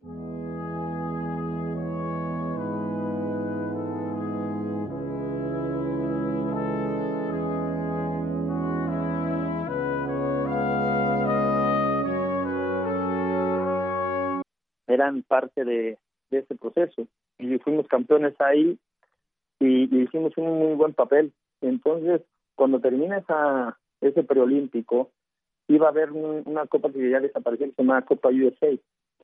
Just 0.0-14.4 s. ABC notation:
X:1
M:3/4
L:1/8
Q:1/4=75
K:E
V:1 name="Trumpet section"
G4 c2 | B3 A G2 | E4 A2 | G3 F E2 |
B c ^e2 d2 | c B A2 c2 |]
V:2 name="French horn section"
B,6- | B,6 | C6- | C6 |
C6- | C6 |]
V:3 name="Trombone section"
G,6- | G,6 | G,6- | G,6 |
B,6 | C6 |]
V:4 name="Euphonium" clef=bass
E,6- | E,6 | E,6- | E,4- E, z |
G,6 | F,6 |]
V:5 name="Tuba" clef=bass
E,,6 | G,,6 | C,,4- C,, z | E,,6 |
C,,6 | F,,6 |]